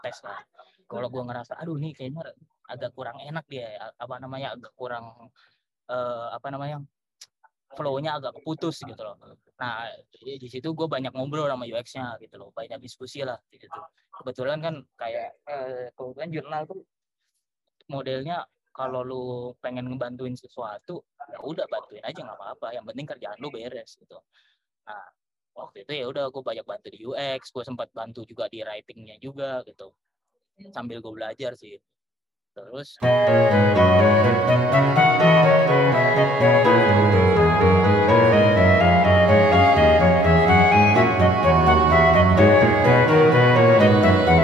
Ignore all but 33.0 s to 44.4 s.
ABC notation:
X:1
M:12/8
L:1/16
Q:3/8=84
K:B
V:1 name="Recorder"
d2 c2 B2 d2 c2 B2 d2 e2 f2 d2 c2 B2 | e2 d2 c2 B4 A2 G2 A2 B2 c2 d2 e2 | ^e2 d2 c2 e2 d2 c2 =e2 f2 g2 e2 d2 c2 | f2 e2 d2 c4 B2 A2 B2 c2 d2 e2 f e |]
V:2 name="Violin"
G6 F6 F12 | G16- G2 A6 | G12 G6 F6- | F6 G6 F6 B6 |]
V:3 name="Lute"
z6 [FB]6 z6 [F=A]6 | z6 [B,EG]6 G,6 [B,EG]6 | z6 [CG]6 z6 [CF]6 | z6 [B,DF]6 B,6 [B,DF]6 |]
V:4 name="Lute" clef=bass
B,,2 A,,2 G,,2 F,,2 G,,2 A,,2 B,,2 C,2 D,2 E,2 D,2 C,2 | B,,2 C,2 B,,2 A,,2 G,,2 F,,2 E,,2 F,,2 G,,2 A,,2 G,,2 F,,2 | ^E,,2 F,,2 G,,2 F,,2 D,,2 E,,2 =E,,2 F,,2 G,,2 A,,2 F,,2 E,,2 | D,,2 E,,2 F,,2 G,,2 A,,2 B,,2 D,2 B,,2 A,,2 G,,2 F,,2 E,,2 |]
V:5 name="Cello" clef=bass
B,,2 A,,2 G,,2 F,,2 G,,2 A,,2 B,,2 C,2 D,2 E,2 D,2 C,2 | B,,2 C,2 B,,2 A,,2 G,,2 F,,2 E,,2 F,,2 G,,2 A,,2 G,,2 F,,2 | ^E,,2 F,,2 G,,2 F,,2 D,,2 E,,2 =E,,2 F,,2 G,,2 A,,2 F,,2 E,,2 | D,,2 E,,2 F,,2 G,,2 A,,2 B,,2 D,2 B,,2 A,,2 G,,2 F,,2 E,,2 |]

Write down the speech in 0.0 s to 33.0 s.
tes lah. Kalau gue ngerasa aduh nih kayaknya agak kurang enak dia apa namanya agak kurang uh, apa namanya flow-nya agak putus gitu loh. Nah di situ gue banyak ngobrol sama UX-nya gitu loh, banyak diskusi lah gitu. Kebetulan kan kayak eh, kebetulan jurnal tuh modelnya kalau lu pengen ngebantuin sesuatu ya udah bantuin aja nggak apa-apa yang penting kerjaan lu beres gitu nah waktu itu ya udah gue banyak bantu di UX gue sempat bantu juga di writingnya juga gitu sambil gue belajar sih terus